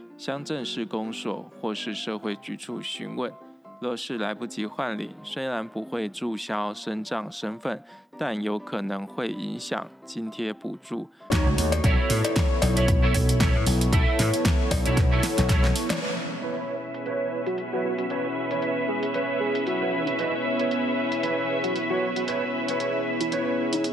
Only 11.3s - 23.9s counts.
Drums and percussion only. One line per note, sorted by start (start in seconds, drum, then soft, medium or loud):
11.32 kick loud
11.32 snare loud
11.32 closed hi-hat soft
11.58 open hi-hat loud
11.72 closed hi-hat medium
11.72 cowbell medium
11.84 kick loud
11.84 closed hi-hat medium
12.10 open hi-hat loud
12.24 closed hi-hat medium
12.24 cowbell medium
12.36 kick loud
12.36 snare loud
12.36 closed hi-hat medium
12.62 open hi-hat loud
12.62 cowbell medium
12.77 closed hi-hat medium
12.88 kick loud
12.88 closed hi-hat medium
13.14 kick medium
13.14 open hi-hat medium
13.29 closed hi-hat medium
13.40 kick loud
13.40 snare loud
13.40 closed hi-hat medium
13.67 open hi-hat loud
13.81 closed hi-hat medium
13.93 kick loud
13.93 closed hi-hat medium
14.19 snare medium
14.19 open hi-hat loud
14.34 closed hi-hat medium
14.45 kick loud
14.45 snare loud
14.45 closed hi-hat medium
14.71 kick medium
14.71 open hi-hat loud
14.71 cowbell medium
14.86 closed hi-hat medium
14.97 kick loud
14.97 snare medium
14.97 closed hi-hat medium
15.23 snare medium
15.23 open hi-hat loud
15.38 snare medium
15.38 closed hi-hat medium
15.49 kick loud
15.49 snare medium
15.49 closed hi-hat medium
15.64 snare medium
15.76 open hi-hat loud
15.90 snare medium
15.90 closed hi-hat medium
15.90 cowbell medium
16.02 closed hi-hat soft
16.42 closed hi-hat medium
16.54 closed hi-hat soft
16.94 closed hi-hat medium
17.06 closed hi-hat soft
17.46 closed hi-hat medium
17.58 closed hi-hat soft
17.98 closed hi-hat medium
18.10 closed hi-hat soft
18.51 closed hi-hat medium
18.62 closed hi-hat soft
19.03 closed hi-hat medium
19.14 closed hi-hat soft
19.55 closed hi-hat medium
19.67 closed hi-hat soft
20.07 closed hi-hat medium
20.19 closed hi-hat soft
20.59 closed hi-hat medium
20.71 closed hi-hat soft
21.12 closed hi-hat medium
21.23 closed hi-hat soft
21.64 closed hi-hat medium
21.76 closed hi-hat soft
22.16 closed hi-hat medium
22.28 closed hi-hat soft
22.68 closed hi-hat medium
22.80 closed hi-hat soft
23.21 closed hi-hat medium
23.32 closed hi-hat soft
23.73 closed hi-hat medium
23.84 closed hi-hat soft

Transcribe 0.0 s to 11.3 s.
乡镇市公所或是社会局处询问。若是来不及换领，虽然不会注销身障身份，但有可能会影响津贴补助。